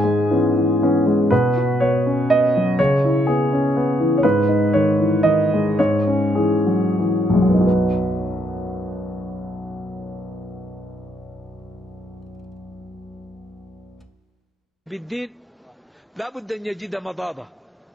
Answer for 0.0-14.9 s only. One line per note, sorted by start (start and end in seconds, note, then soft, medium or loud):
0.00 1.28 G#2 soft
0.00 0.45 G#3 soft
0.00 0.77 G#4 soft
0.00 0.80 G#5 medium
0.31 0.53 E3 soft
0.31 0.53 B3 soft
0.31 0.53 C#4 soft
0.56 0.81 E3 soft
0.82 1.04 E3 soft
0.82 1.04 B3 soft
0.82 1.05 C#4 soft
1.06 1.31 G#3 soft
1.31 2.75 B2 soft
1.31 1.80 B4 medium
1.57 1.96 F#4 soft
1.80 2.20 B3 soft
1.80 2.29 C#5 medium
2.07 2.30 C#4 soft
2.30 2.69 B3 soft
2.30 2.79 D#5 medium
2.56 2.79 F#3 soft
2.79 4.20 C#3 soft
2.79 3.27 C#5 medium
3.04 3.42 E4 soft
3.27 3.66 B3 soft
3.27 4.17 G#4 soft
3.53 3.76 C#4 soft
3.77 4.15 B3 soft
4.00 4.24 E3 soft
4.17 4.24 C#5 soft
4.23 5.74 G#2 soft
4.23 4.73 B4 medium
4.49 4.88 D#4 soft
4.73 5.15 D#3 soft
4.73 5.24 C#5 medium
5.00 5.25 E3 soft
5.23 5.67 D#3 soft
5.23 5.77 D#5 medium
5.53 5.79 G#3 soft
5.79 7.63 G#2 soft
5.79 6.35 C#5 medium
6.07 6.54 C#4 soft
6.35 6.85 E3 soft
6.35 7.66 G#4 soft
6.67 6.98 F#3 soft
6.99 7.53 E3 soft
7.30 12.16 B1 soft
7.34 12.23 F#2 soft
7.34 7.67 G#3 soft
7.42 12.29 F#3 soft
7.48 12.35 B3 soft
7.54 12.41 D#4 soft
7.60 12.47 F#4 soft
7.66 12.52 B4 soft